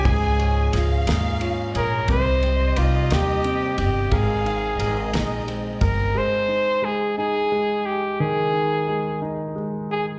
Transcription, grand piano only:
X:1
M:6/8
L:1/8
Q:3/8=59
K:Ab
V:1 name="Grand piano" clef=bass
[A,,A,F] A, F A, F2 | C, G, E G, C2 | A, E A, E A,2 | A, E A, E A,2 |
E, E A, E A,2 |]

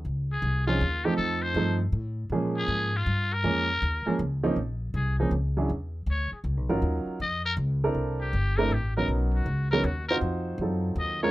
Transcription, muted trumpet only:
X:1
M:3/4
L:1/8
Q:"Swing" 1/4=159
K:Bbdor
V:1 name="Muted trumpet"
z A2 F2 G | =A c2 z3 | z A2 F2 B- | B4 z2 |
[K:Bbm] z2 A E z2 | z2 ^c ^G z2 | z2 e B z2 | z =G2 B G B |
z ^F2 ^A F A | z4 e d |]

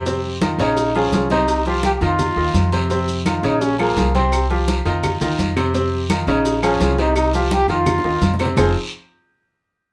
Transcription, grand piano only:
X:1
M:4/4
L:1/8
Q:1/4=169
K:Fm
V:1 name="Grand piano"
[C,Cc]2 [E,EF] [D,Dd]2 [F,FA] [F,FA] [C,Cc]- | [C,Cc] [F,FG]2 [E,EF]2 [E,EF]2 [C,Cc] | [C,Cc]2 [E,EF] [D,Dd]2 [F,FA] [F,FA] [C,Cc]- | [C,Cc] [F,FG]2 [E,EF]2 [E,EF]2 [C,Cc] |
[C,Cc]2 [E,EF] [D,Dd]2 [F,FA] [F,FA] [C,Cc]- | [C,Cc] [F,FG]2 [E,EF]2 [E,EF]2 [C,Cc] | [F,CEFAc] z6 z |]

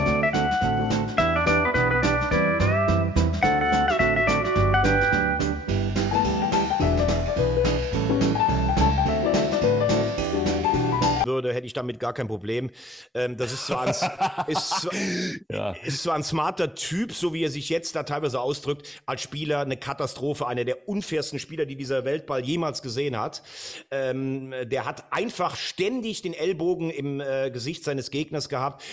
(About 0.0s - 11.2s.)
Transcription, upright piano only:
X:1
M:4/4
L:1/8
Q:"Swing" 1/4=214
K:G
V:1 name="Upright piano"
z4 z [A,CDFA]3 | z2 [B,DEGB] z4 z | [B,CEGB] z6 z | [CDFAc]3 z4 z |
z2 [B,DFGB] z4 z | z3 [_a=a]2 g a g | e d e d B B3- | B z2 [_a=a]2 g a g |
e d e d B d3- | d z2 a2 b a [fg] |]
V:2 name="Upright piano"
z8 | z8 | z8 | z8 |
z8 | z3 [E,A,B,]3 z2 | [F,^G,D] z6 z | z [G,B,^C] z6 |
z [F,CE]3 z2 [F,CE] z | z [G,DF]3 [G,DF] z3 |]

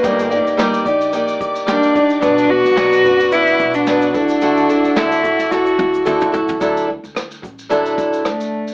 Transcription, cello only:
X:1
M:4/4
L:1/16
Q:"Swing 16ths" 1/4=110
K:Dmix
V:1 name="Cello"
_B,6 z6 D4 | D2 F6 E3 D3 D2- | D4 E4 F6 z2 | z12 A,4 |]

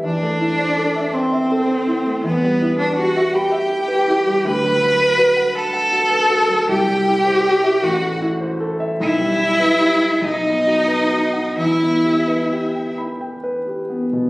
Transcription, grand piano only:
X:1
M:6/8
L:1/16
Q:3/8=53
K:Em
V:1 name="Grand piano"
E,, A, E c A e c' e A c E A, | E,, G, E B G e b e G B E G, | D,, F, F B F f b f F B F F, | C,, G, E c G e A,,, A, E c A e |
B,,, G, E B G e B,,, B, F B F f | E,, B, G B G g b g B G B, B,, |]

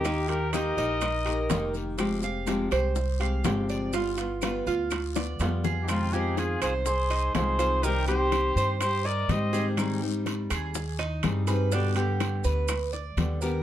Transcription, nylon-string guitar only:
X:1
M:4/4
L:1/8
Q:1/4=123
K:Fdor
V:1 name="Nylon-string guitar"
[E,B,EG] [B,EG] [E,B,EG] [B,EG] z [B,EG] [E,B,EG]2 | [C,F,A,CG] [A,CG] [C,F,A,CG] [A,CG] z [A,CG] [C,F,A,CG]2 | [G,=B,F] [B,F] [G,B,F] [B,F] z [B,F] [G,B,F]2 | [C,E,A,CF] [E,A,CF]3 z2 [E,A,CF] [E,A,CF] |
[C,E,G,CG] [E,G,CG]3 z2 [E,G,CG] [E,G,CG] | [E,G,CEA] [G,CE]3 z2 [G,CEA] [G,CEA] | [=B,,D,G,=B,G] [D,G,B,G]3 z2 [D,G,B,G] [D,G,B,G] |]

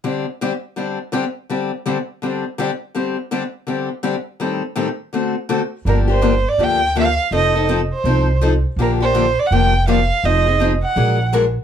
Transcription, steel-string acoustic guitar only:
X:1
M:4/4
L:1/16
Q:"Swing" 1/4=165
K:Dphr
V:1 name="Steel-string acoustic guitar"
[D,G,CDG]2 z2 [D,G,CDG] z3 [D,G,CDG]2 z2 [D,G,CDG] z3 | [D,G,CDG]2 z2 [D,G,CDG] z3 [D,G,CDG]2 z2 [D,G,CDG] z3 | [D,G,CDG]2 z2 [D,G,CDG] z3 [D,G,CDG]2 z2 [D,G,CDG] z3 | [A,,E,G,CGA]2 z2 [A,,E,G,CGA] z3 [D,A,C^FA]2 z2 [D,A,CFA] z3 |
[D,F,B,DG]2 [B,DG]2 [D,F,B,DG] z3 [D,F,B,DG]2 z2 [D,F,B,DG] z3 | [F,CEA]2 [CEA]2 [F,CEA] z3 [F,CEA]2 z2 [F,CEA] z3 | [D,F,B,DG]2 [B,DG]2 [D,F,B,DG] z3 [D,F,B,DG]2 z2 [D,F,B,DG] z3 | [F,CE_A]2 [CEA]2 [F,CEA] z3 [^F,_A,DAB]2 z2 [F,A,DAB] z3 |]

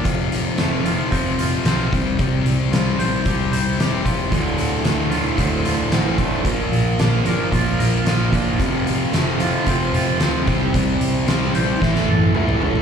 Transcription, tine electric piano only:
X:1
M:4/4
L:1/8
Q:1/4=112
K:Cmix
V:1 name="Tine electric piano" clef=bass
F,,,2 F,,,2 F,,, F,,, =B,,, C,, | C,, C,, C,, B,,, C,, C,, E,,,2 | D,,2 D,,2 D,, D,, A,,,2 | B,,, B,,, B,,, G,,, B,,, B,,, B,,,2 |
F,,,2 F,,,2 F,,, F,,, D,, C,, | C,, C,, C,, B,,, A,,, A,,, ^C,,2 |]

